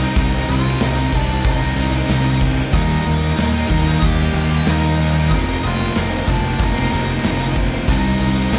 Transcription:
Already playing: C3 D#4 D#5
0.00 G3 C4 D#4
0.16 C2 C3 G3 C4 D#4 D#5, kick, crash
0.32 G3 C4 D#4
0.48 C2 C3 G3 C4 D#4 F4 F5, crash
0.65 G3 C4 D#4
0.79 C2 C3 G3 C4 D#4, snare, crash
0.84 D#5
0.97 G3 C4 D#4
1.12 C2 C3 G3 C4 D4 D#4 D5, kick, crash
1.28 G3 C4 D#4
1.45 C2 D#4 D#5, kick, crash
1.61 G3 C4 D#4
1.76 C2 C3 G3 C4 D#4, crash
1.93 G3 C4 D#4
2.09 C2 C3 G3 C4 D#4, snare, crash
2.41 C3 G3 C4 D#4, kick, crash
2.58 G3 C4 D#4
2.73 D#2 D#3 G3 A#3 D#4 D#5, kick, crash
2.89 G3 A#3 D#4
3.05 D#2 D#3 G3 A#3 D#4, crash
3.20 G3 A#3 D#4
3.36 D#2 D#3 G3 A#3 D#4, snare, crash
3.53 G3 A#3 D#4
3.69 D#2 D#3 G3 A#3 D#4, kick, crash
3.85 G3 A#3 D#4
4.02 D#2 G4 G5, kick, crash
4.18 G3 A#3 D#4
4.34 D#2 D#3 G3 A#3 D#4, crash
4.50 G3 A#3 D#4
4.66 D#2 D#3 G3 A#3 D#4 D#5, snare, crash
4.99 D#3 G3 A#3 D#4, crash
5.15 G3 A#3 D#4
5.31 F1 F2 C3 F3 A#3 C4 D#4 D#5, kick, crash
5.47 F3 A#3 C4
5.63 F1 C3 F3 A#3 C4 F4 F5, crash
5.78 F3 A#3 C4
5.95 F1 F2 C3 F3 A#3 C4 D#4 D#5, snare, crash
6.10 F3 A#3 C4
6.28 F1 C3 F3 A#3 C4 D4 D5, kick, crash
6.43 F3 A#3 C4
6.59 F1 D#4 D#5, kick, crash
6.77 F3 A#3 C4
6.92 F1 C3 F3 A#3 C4, crash
7.08 F3 A#3 C4
7.24 F1 F2 C3 F3 A#3 C4, snare, crash
7.56 C3 F3 A#3 C4, kick, crash
7.73 F3 A#3 C4
7.88 C2 C3 G3 C4 D#4 D#5, kick, crash
8.04 G3 C4 D#4
8.20 C2 C3 G3 C4 D#4, crash
8.36 G3 C4 D#4
8.52 C2 C3 G3 C4 D#4, snare, crash

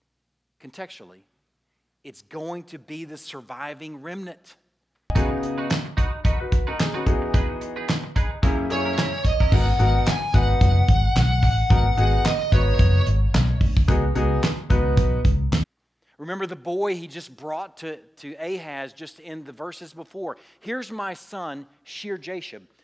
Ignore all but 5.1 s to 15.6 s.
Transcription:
Already playing: D#5 G#5
5.15 C#3 B3 D#4 F#4 G#4 B4, kick, closed hi-hat
5.31 muted clean electric guitar stroke
5.43 muted clean electric guitar stroke, closed hi-hat
5.58 D#4 F#4 B4
5.70 snare, clap, closed hi-hat
5.85 muted clean electric guitar stroke
5.97 D#4 F#4 B4, kick, closed hi-hat
6.12 muted clean electric guitar stroke
6.24 D#4 F#4 A#4 B4 D#5, kick, closed hi-hat
6.40 F#4 B4, muted clean electric guitar stroke
6.52 muted clean electric guitar stroke, kick, closed hi-hat
6.67 D#4 F#4 A#4 B4
6.79 D#4 G#4, muted clean electric guitar stroke, snare, clap, closed hi-hat
6.94 C#4 D#4 F#4 B4
7.06 E3 B3 D#4 F#4 G#4, muted clean electric guitar stroke, kick, closed hi-hat
7.22 muted clean electric guitar stroke
7.34 D#4 G#4 B4, kick, closed hi-hat
7.49 muted clean electric guitar stroke
7.61 muted clean electric guitar stroke, closed hi-hat
7.76 D#4 G#4 B4
7.88 snare, clap, closed hi-hat
8.04 muted clean electric guitar stroke
8.16 D#4 G#4 B4, kick, closed hi-hat
8.31 muted clean electric guitar stroke
8.42 F#2 A#3 C#4 E4 G#4 A#4, kick, closed hi-hat
8.58 muted clean electric guitar stroke
8.70 F#2 A#3 C#4 E4 G#4 C#5, muted clean electric guitar stroke, closed hi-hat
8.85 C#4 E4 A#4
8.97 C#4 E4 A#4, snare, clap, closed hi-hat
9.13 muted clean electric guitar stroke
9.25 D#5, muted clean electric guitar stroke, kick, closed hi-hat
9.40 C#4 E4 A#4, kick
9.52 G#1 B3 D#4 F#4 A#4 F#5, kick, crash
9.79 G#1 B3 D#4 F#4 A#4, closed hi-hat
10.06 G#5, snare, clap, closed hi-hat
10.33 G#1 B3 D#4 F#4 B4 F#5, kick, closed hi-hat
10.61 F#1, kick, closed hi-hat
10.88 G#1, kick, closed hi-hat
11.16 B1, snare, clap, closed hi-hat
11.43 A1 F#5, kick, open hi-hat
11.70 G#1 B3 D#4 F#4 A#4, kick, closed hi-hat
11.97 G#1 B3 D#4 F#4 G#4, closed hi-hat
12.25 D#5, snare, clap, closed hi-hat
12.51 G#1 B3 D#4 F#4 B4 C#5, kick, closed hi-hat
12.79 F#1, kick, closed hi-hat
13.06 G#1, closed hi-hat
13.34 B1, snare, clap, closed hi-hat
13.61 D2, kick, open hi-hat
13.77 kick
13.88 C#2 B3 D#4 F#4 G#4, kick, closed hi-hat
14.15 C#2 B3 D#4 F#4 G#4, closed hi-hat
14.43 snare, clap, closed hi-hat
14.70 C#2 B3 D#4 F#4 B4, kick, closed hi-hat
14.97 B1, kick, closed hi-hat
15.25 C#2, kick, closed hi-hat
15.52 D#2, snare, clap, closed hi-hat

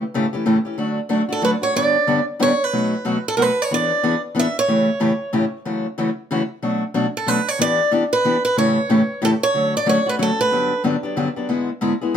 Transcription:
0.14 A2 C#3 E3 A3 C#4 G4
0.33 E3 A3 C#4 G4
0.46 A2 C#3 E3 A3 C#4 G4
0.65 E3 A3 C#4 G4
0.78 D3 F#3 A3 D4 F#4
1.09 D3 F#3 A3 D4 F#4
1.29 A3 D4 F#4 A4
1.42 D3 F#3 A3 D4 F#4 B4
1.62 A3 D4 F#4 C#5
1.75 G2 D3 G3 B3 D4 G4 D5
2.07 G2 D3 G3 B3 D4 G4
2.39 G2 D3 G3 B3 D4 G4 C#5
2.64 B4
2.73 B2 F#3 A3 D#4 F#4
3.05 B2 F#3 A3 D#4 F#4
3.28 A4
3.37 B2 F#3 A3 D#4 F#4 A#4
3.42 B4
3.62 C#5
3.71 E3 B3 D4 G#4 D5
4.03 E3 B3 D4 G#4
4.35 E3 B3 D4 G#4
4.39 E5
4.59 C#5
4.68 A2 C#3 E3 A3 C#4 G4
5.00 A2 C#3 E3 A3 C#4 G4
5.33 A2 C#3 E3 A3 C#4 G4
5.65 F#2 C#3 E3 A3 C#4 F#4
5.98 F#2 C#3 E3 A3 C#4 F#4
6.31 F#2 C#3 E3 A3 C#4 F#4
6.62 B2 F#3 A3 D4 F#4
6.94 B2 F#3 A3 D4 F#4
7.17 A4
7.27 B2 F#3 A3 D4 F#4 B4
7.48 C#5
7.59 E3 B3 D4 G4 D5
7.91 E3 B3 D4 G4
8.13 B4
8.25 E3 B3 D4 G4
8.45 B4
8.57 A2 C#3 E3 A3 C#4 G4 C#5
8.89 A2 C#3 E3 A3 C#4 G4
9.22 A2 C#3 E3 A3 C#4 G4 A4
9.43 C#5
9.54 D3 F#3 A3 C#4 F#4
9.77 D5
9.86 D3 F#3 A3 C#4 F#4 C#5
10.06 A3 C#4 F#4 B4
10.19 D3 F#3 A3 C#4 F#4 A4
10.39 A3 C#4 F#4 B4
10.52 G2 D3 F#3 B3 D4 G4
10.84 G2 D3 F#3 B3 D4 G4
11.03 F#3 B3 D4 G4
11.16 G2 D3 F#3 B3 D4 G4
11.36 F#3 B3 D4 G4
11.49 G#2 D3 G#3 B3 E4 G#4
11.81 G#2 D3 G#3 B3 E4 G#4
12.01 G#3 B3 E4 G#4

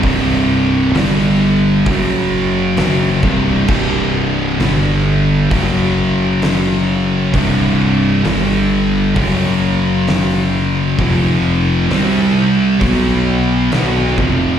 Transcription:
0.03 C1 C2 G2 C3, kick, open hi-hat
0.94 G1 G2 D3 G3, snare, open hi-hat
1.86 F#1 F#2 C#3 F#3, kick, open hi-hat
2.77 F#1 F#2 C#3 F#3, snare, open hi-hat
3.23 C1 C2 G2 C3, kick
3.68 C1 C2 G2 C3, kick, crash
4.60 G1 G2 D3 G3, snare, open hi-hat
5.51 F#1 F#2 C#3 F#3, kick, open hi-hat
6.42 snare, open hi-hat
7.33 C1 C2 G2 C3, kick, open hi-hat
8.25 G1 G2 D3 G3, snare, open hi-hat
9.16 F#1 F#2 C#3 F#3, kick, open hi-hat
10.08 snare, open hi-hat
10.98 F1 F2 C3 F3, kick, open hi-hat
11.89 C2 C3 G3 C4, snare, open hi-hat
12.81 B1 B2 F#3 B3, kick, open hi-hat
13.72 B1 B2 F#3 B3, snare, open hi-hat
14.18 F1 F2 C3 F3, kick

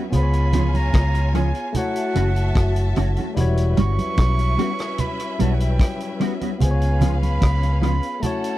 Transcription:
Already playing: G3 C#5
0.10 C#2 B3 F4 C#5 G#5, closed hi-hat, low conga
0.14 G#4 C5 B5
0.23 C#5
0.33 closed hi-hat
0.53 F3 B3 C#4 F4, closed hi-hat, low conga
0.74 A#5, closed hi-hat, high conga
0.93 C#2, kick, cross-stick, closed hi-hat, high conga
1.15 closed hi-hat
1.34 F3 B3 C#4 F4 G#5, closed hi-hat
1.55 closed hi-hat
1.73 A3 E4 F#4 E5 F#5 A5, closed hi-hat, high conga, low conga
1.79 C#5
1.96 closed hi-hat
2.15 F#1 E3 A3 C#4 F#4, closed hi-hat
2.36 closed hi-hat
2.55 F#1, kick, cross-stick, closed hi-hat
2.76 closed hi-hat
2.96 F#1 E3 A3 C#4 F#4, closed hi-hat
3.16 E3 A3 C#4 F#4, closed hi-hat, high conga
3.35 E1 G3 C#4 E4 F#4 B4 E5, closed hi-hat, low conga
3.41 C#5
3.57 closed hi-hat
3.77 G1 G3 B3 C#4 F#4 C#6, closed hi-hat, low conga
3.99 closed hi-hat, high conga
4.17 B1, kick, cross-stick, closed hi-hat, high conga
4.39 closed hi-hat
4.58 G3 B3 C#4 F#4, closed hi-hat
4.79 cross-stick, closed hi-hat
4.98 B5, closed hi-hat, high conga, low conga
5.19 closed hi-hat
5.38 B1 F#3 G3 B3 C#4 E4 F#4 C#5 A5, closed hi-hat
5.54 F#5
5.60 G5, closed hi-hat
5.79 kick, cross-stick, closed hi-hat
6.00 closed hi-hat
6.20 G3 B3 C#4 F#4, closed hi-hat
6.41 G3 B3 C#4 F#4, closed hi-hat, high conga
6.58 C#2 B3 C#4 F4 G#4 B4 F5 G#5, closed hi-hat, low conga
6.64 C5
6.71 C#5
6.81 closed hi-hat
7.01 F3 B3 C#4 F4, closed hi-hat, low conga
7.22 B5, closed hi-hat, high conga
7.41 C#2, kick, cross-stick, closed hi-hat, high conga
7.63 closed hi-hat
7.82 F3 B3 C#4 F4 B5, closed hi-hat
8.03 closed hi-hat
8.20 A3 C#4 E4 A4 F#5 A5, closed hi-hat, high conga, low conga
8.24 F#4 C#5
8.44 closed hi-hat

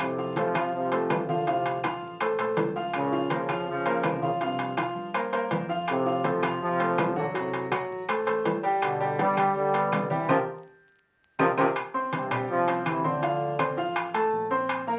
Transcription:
Already playing: F2
0.00 A2 C3, high conga, high timbale, claves
0.18 F3 F4 F5, high conga
0.36 C3 F3 A3 A4 C5, high conga, high timbale, low timbale
0.55 C2 F3 F4 F5, high conga, high timbale, claves
0.73 C3 F3, high conga
0.92 A3 A4 C5, high conga, high timbale
1.10 D2, high conga, high timbale, low timbale, claves
1.29 A#2 D3 F3 F4 F5, high conga
1.47 A2 C3 F3 F4 F5, high conga, high timbale
1.66 high conga, high timbale
1.84 F3 F4 F5, high conga, high timbale, low timbale, claves
2.02 A1, high conga
2.20 A3 A4 C5, high conga, high timbale, claves
2.38 A#1 A3 A4 C5, high conga, high timbale
2.56 C#2, high conga, high timbale, low timbale
2.76 F3 F4 F5, high conga
2.93 A#2 C#3, high conga, high timbale, claves
3.12 F3 F4 F5, high conga
3.30 C#3 F3 A#3 A#4 C5, high conga, high timbale, low timbale
3.49 F2 F3 F4 F5, high conga, high timbale, claves
3.68 C#3 F3, high conga
3.86 A#3 A#4 C5, high conga, high timbale
4.03 C2, high conga, high timbale, low timbale, claves
4.22 A#2 C#3 F3 F4 F5, high conga
4.41 G2 C3 F3 F4 F5, high timbale
4.59 high conga, high timbale
4.77 F3 F4 F5, high conga, high timbale, low timbale, claves
4.96 G2, high conga
5.14 A#3 A#4 C5, high conga, high timbale, claves
5.32 A#3 A#4 C5, high conga, high timbale
5.51 F2, high conga, high timbale, low timbale
5.69 F3 F4 F5, high conga
5.88 A2 C3, high conga, high timbale, claves
6.06 F3 F4 F5, high conga
6.24 C3 F3 A3 A4 C5, high conga, high timbale, low timbale
6.42 F2 F3 F4 F5, high conga, high timbale, claves
6.61 C3 F3, high conga
6.79 A3 A4 C5, high conga, high timbale
6.98 F#2, high conga, high timbale, low timbale, claves
7.16 A#2 D3 F#3 F#4 F#5, high conga
7.34 A2 C3 F#3 F#4 F#5, high conga, high timbale
7.53 high conga, high timbale
7.71 F#3 F#4 F#5, high conga, high timbale, low timbale, claves
7.90 A1, high conga
8.08 A3 A4 C5, high conga, high timbale, claves
8.26 A1 A3 A4 C5, high conga, high timbale
8.45 G1, high conga, high timbale, low timbale
8.63 G3 G4 G5, high conga
8.82 B2 D3, high conga, high timbale, claves
9.00 G3 G4 G5, high conga
9.18 D3 G3 B3 B4 D5, high conga, high timbale, low timbale
9.37 D2 G3 G4 G5, high conga, high timbale, claves
9.55 D3 G3, high conga
9.73 B3 B4 D5, high conga, high timbale
9.92 C2, high conga, high timbale, low timbale, claves
10.10 C3 E3 G3 G4 G5, high conga
10.29 C2 A#2 C3 F3 G4 A#4 C5, high conga, high timbale, claves
11.39 C2 A#2 C3 F3 G4 A#4 C5, high conga, high timbale, claves
11.57 C2 A#2 C3 F3 G4 A#4 C5, high conga, high timbale, claves
11.76 high conga, high timbale, claves
11.94 C4 C5 C6, high conga
12.13 G2 C3, high conga, high timbale
12.31 G2 G3 G4 G5, low conga, high timbale, claves
12.49 C3 F3, high conga
12.68 C4 C5 C6, high conga, high timbale
12.85 D2 C3 E3, high conga, high timbale, claves
13.04 A2 D3 C4 C5 C6, high conga
13.22 F3 F4 F5, high conga, high timbale
13.41 high conga
13.59 C4 C5 C6, high conga, high timbale, claves
13.77 A1 F3 F4 F5
13.96 high conga, high timbale, claves
14.14 A3 A4 A5, high conga, high timbale
14.32 A#1, high conga
14.51 C4 C5 C6, high conga
14.69 high conga, high timbale, claves
14.87 A#3 A#4 A#5, high conga

